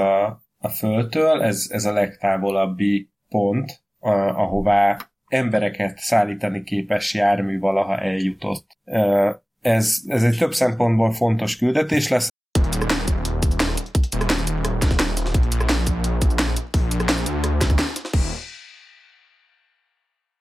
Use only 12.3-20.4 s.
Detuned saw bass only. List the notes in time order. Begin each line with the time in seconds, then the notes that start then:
12.55 D#1
13.43 D#1
14.12 D#1
15.00 D#1
15.34 A#1
16.22 A#1
16.74 A#1
17.26 D2
18.13 D#1